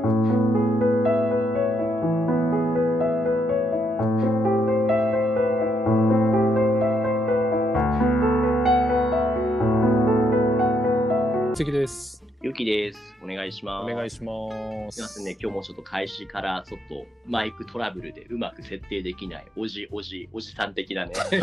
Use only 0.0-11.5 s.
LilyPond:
\new Staff \with { instrumentName = "Grand piano" } { \time 4/4 \key d \lydian \tempo 4 = 62 << { r4 e''8 r2 r8 | r4 e''8 r2 r8 | r4 fis''8 r2 r8 | } \\ { a,16 b16 gis'16 b'8 b'16 cis''16 e'16 e16 b16 gis'16 b'16 e''16 b'16 cis''16 e'16 | a,16 c'16 g'16 c''8 c''16 b'16 e'16 a,16 c'16 g'16 c''16 e''16 c''16 b'16 e'16 | d,16 b16 a'16 b'8 b'16 e''16 fis'16 a,16 b16 a'16 b'16 fis''16 b'16 e''16 fis'16 | } >> }